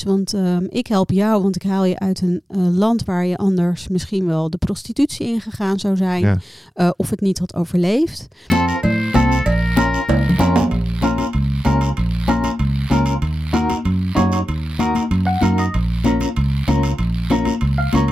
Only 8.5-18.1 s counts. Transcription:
Already playing: fingered electric bass F2, muted trumpet A4
8.52 clean electric guitar C4 F4 A4, cowbell, high conga, short guiro
8.67 muted trumpet A#4, short guiro
8.83 fingered electric bass A2, muted trumpet C5, cowbell, high conga, low conga, long guiro
9.14 fingered electric bass C2, clean electric guitar C4 F4 A4, muted trumpet A4, cowbell, high conga, short guiro
9.32 short guiro
9.45 fingered electric bass A#1, muted trumpet A#4, cowbell, high conga, long guiro
9.77 clean electric guitar C#4 F4 A#4, cowbell, high conga, short guiro
9.94 short guiro
10.09 fingered electric bass C#2, cowbell, high conga, high timbale, long guiro
10.29 low conga
10.39 fingered electric bass F2, clean electric guitar C#4 F4 A#4, cowbell, low conga, low timbale, short guiro
10.56 low timbale, short guiro
10.60 low conga
10.71 fingered electric bass A#1, high timbale, long guiro
11.02 clean electric guitar C#4 F4 A#4, high conga, high timbale, short guiro
11.18 high conga, high timbale, short guiro
11.33 fingered electric bass C#2, high timbale, long guiro
11.65 fingered electric bass C#2, clean electric guitar C#4 F4 A#4, high conga, high timbale, low timbale, short guiro
11.81 high timbale, short guiro
11.97 fingered electric bass A#1, high timbale, long guiro
12.28 clean electric guitar C#4 F4 A#4, high conga, high timbale, short guiro
12.44 high conga, high timbale, short guiro
12.59 fingered electric bass C#2, high timbale, long guiro
12.91 fingered electric bass C#2, clean electric guitar C#4 F4 A#4, high conga, high timbale, short guiro
13.06 high timbale, short guiro
13.22 fingered electric bass D#2, high timbale, long guiro
13.53 clean electric guitar D#4 F#4 A#4, high conga, high timbale, short guiro
13.69 high conga, high timbale, short guiro
13.85 fingered electric bass F#2, high timbale, long guiro
14.15 fingered electric bass F#2, clean electric guitar D#4 F#4 C#5, high conga, high timbale, low timbale, short guiro
14.32 high timbale, short guiro
14.48 fingered electric bass D#2, high timbale, long guiro
14.79 clean electric guitar D#4 F#4 A#4, high conga, high timbale, short guiro
14.95 high conga, high timbale, short guiro
15.11 fingered electric bass F#2, high timbale, long guiro
15.27 clean electric guitar F#5
15.41 fingered electric bass F#2, clean electric guitar D#4 F#4 A#4 F5, high conga, high timbale, short guiro
15.58 clean electric guitar D#5, high timbale, short guiro
15.74 fingered electric bass A#1, high timbale, long guiro
16.04 clean electric guitar C#4 F4 A#4, high conga, high timbale, short guiro
16.21 high conga, high timbale, short guiro
16.36 fingered electric bass C#2, high timbale, long guiro
16.68 fingered electric bass C#2, clean electric guitar C#4 F4 A#4, high conga, high timbale, short guiro
16.83 high timbale, short guiro
16.98 fingered electric bass A#1, high timbale, long guiro
17.30 clean electric guitar C#4 F4 A#4, high conga, high timbale, short guiro
17.45 high conga, high timbale, short guiro
17.61 fingered electric bass C#2, high timbale, long guiro
17.78 clean electric guitar F5
17.93 fingered electric bass C#2, clean electric guitar C#4 F4 A#4 C#5, high conga, high timbale, short guiro
18.08 high timbale

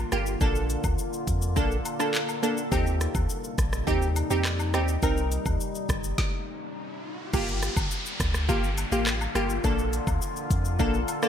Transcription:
Already playing: ambient pad D3 G3 A#3 F4
0.12 sub bass G1, synth stab A#3 F4 G4, cross-stick, closed hi-hat, cabasa, shaker
0.26 shaker
0.41 sub bass A#1, synth stab A#3 D4 A4, ambient pad A4, kick, high woodblock, shaker
0.55 shaker
0.70 closed hi-hat, cabasa, shaker
0.84 sub bass D2, kick, high woodblock, shaker
0.98 shaker
1.13 shaker
1.27 sub bass F2, kick, closed hi-hat, cabasa, shaker
1.42 shaker
1.56 sub bass A#1, synth stab A#3 D4 A4, kick, shaker
1.72 shaker
1.85 closed hi-hat, cabasa, high woodblock, shaker
1.99 synth stab A#3 D4 A4, cross-stick, shaker
2.14 clap, shaker
2.29 high woodblock, shaker
2.43 synth stab A#3 D4 A4, closed hi-hat, cabasa, shaker
2.58 shaker
2.72 sub bass D#2, ambient pad C3 G3 D#4, synth stab C4 D#4 G4, kick, high woodblock, shaker
2.87 shaker
3.01 cross-stick, closed hi-hat, cabasa, shaker
3.15 sub bass D#2, kick, high woodblock, shaker
3.29 shaker
3.44 shaker
3.58 sub bass A#1, kick, cross-stick, closed hi-hat, cabasa, shaker
3.73 cross-stick, shaker
3.87 sub bass D#2, synth stab C4 D#4 G4, kick, shaker
4.02 shaker
4.16 closed hi-hat, cabasa, high woodblock, shaker
4.30 sub bass F2, synth stab C4 D#4 G4, shaker
4.45 cross-stick, clap, shaker
4.59 high woodblock, shaker
4.74 sub bass D#2, synth stab C4 D#4 G4, cross-stick, closed hi-hat, cabasa, shaker
4.88 shaker
5.03 sub bass C2, synth stab C4 D#4 A#4, kick, riser, high woodblock, shaker
5.17 shaker
5.31 closed hi-hat, cabasa, shaker
5.46 sub bass D#2, kick, high woodblock, shaker
5.60 shaker
5.75 shaker
5.89 sub bass G1, kick, cross-stick, closed hi-hat, cabasa, shaker
6.04 shaker
6.18 kick, snare
7.33 sub bass G1, ambient pad D3 G3 A#3 F4, synth stab A#3 F4 G4, kick, crash, downlifter, high woodblock, shaker
7.48 shaker
7.62 cross-stick, closed hi-hat, cabasa, shaker
7.77 sub bass G1, kick, high woodblock, shaker
7.91 shaker
8.06 shaker
8.20 sub bass D2, kick, cross-stick, closed hi-hat, cabasa, shaker
8.34 cross-stick, shaker
8.49 sub bass G1, synth stab A#3 F4 G4, kick, high woodblock, shaker
8.64 shaker
8.78 closed hi-hat, cabasa, high woodblock, shaker
8.92 sub bass A1, synth stab A#3 F4 G4, shaker
9.07 cross-stick, clap, shaker
9.21 high woodblock, shaker
9.35 sub bass G1, synth stab A#3 F4 G4, cross-stick, closed hi-hat, cabasa, shaker
9.50 shaker
9.64 sub bass A#1, synth stab A#3 D4 A4, ambient pad A4, kick, high woodblock, shaker
9.79 shaker
9.93 closed hi-hat, cabasa, shaker
10.07 sub bass D2, kick, high woodblock, shaker
10.22 shaker
10.37 shaker
10.50 sub bass F2, kick, closed hi-hat, cabasa, shaker
10.65 shaker
10.79 sub bass A#1, synth stab A#3 D4 A4, kick, high woodblock, shaker
10.94 shaker
11.08 closed hi-hat, cabasa, high woodblock, shaker
11.22 synth stab A#3 D4 A4, cross-stick, shaker

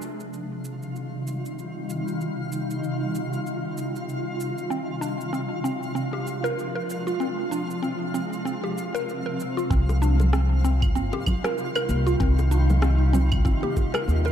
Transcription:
Already playing: ambient pad C3 D#3 G3 D#4, synth texture F4 F5
0.02 cabasa
0.20 cabasa
0.33 cabasa
0.65 cabasa
0.82 cabasa
0.96 cabasa
1.27 cabasa
1.46 cabasa
1.59 cabasa
1.90 cabasa
2.08 cabasa
2.21 cabasa
2.52 cabasa
2.71 cabasa
2.84 cabasa
3.15 cabasa
3.33 cabasa
3.47 cabasa
3.78 cabasa
3.96 cabasa
4.09 cabasa
4.40 cabasa
4.58 cabasa
4.70 ambient pad F3 G#3 D4, synth pluck C4, cabasa
5.01 synth pluck D4, cabasa
5.21 cabasa
5.33 synth pluck C4, cabasa
5.64 synth pluck C4, cabasa
5.83 cabasa
5.95 synth pluck C4, cabasa
6.13 synth pluck G4
6.27 cabasa
6.44 synth pluck A#4, cabasa
6.59 cabasa
6.75 synth pluck A#4
6.90 cabasa
7.07 synth pluck F4, cabasa
7.20 synth pluck C4, ambient pad C4, cabasa
7.51 synth pluck D4, cabasa
7.71 cabasa
7.83 synth pluck C4, cabasa
8.14 synth pluck C4, cabasa
8.33 cabasa
8.45 synth pluck C4, cabasa
8.64 synth pluck G4
8.78 cabasa
8.95 synth pluck A#4, cabasa
9.09 cabasa
9.26 synth pluck A#4
9.40 cabasa
9.57 synth pluck F4, cabasa
9.70 upright bass C2, ambient pad C3 D#3 G3 D#4, synth pluck C4, synth texture F4 F5, kick, cabasa
9.89 high bongo, cabasa
10.02 synth pluck D4, cabasa
10.20 high bongo, low conga, cabasa
10.33 synth pluck C4, cross-stick, cabasa
10.64 synth pluck C4, cabasa
10.82 kick, cabasa, claves
10.95 upright bass G1, synth pluck C4, high conga, cabasa
11.13 synth pluck G4, high bongo
11.26 kick, low conga, cabasa, claves
11.44 synth pluck A#4, cross-stick, high bongo, cabasa
11.58 cabasa
11.75 synth pluck A#4, high bongo, cabasa, claves
11.89 upright bass C2, high conga, cabasa
12.07 synth pluck F4, cabasa
12.20 upright bass C2, synth pluck C4, kick, cabasa
12.38 high bongo, cabasa
12.51 synth pluck D4, cabasa
12.70 high bongo, high conga, low conga, cabasa
12.82 synth pluck C4, cross-stick, cabasa
13.13 synth pluck C4, low conga, cabasa
13.32 kick, cabasa, claves
13.45 synth pluck C4, kick, cabasa
13.63 synth pluck G4, high conga
13.77 kick, high bongo, cabasa
13.94 synth pluck A#4, cross-stick, cabasa, claves
14.08 upright bass D#2, high conga, cabasa
14.25 synth pluck A#4, high bongo, cabasa

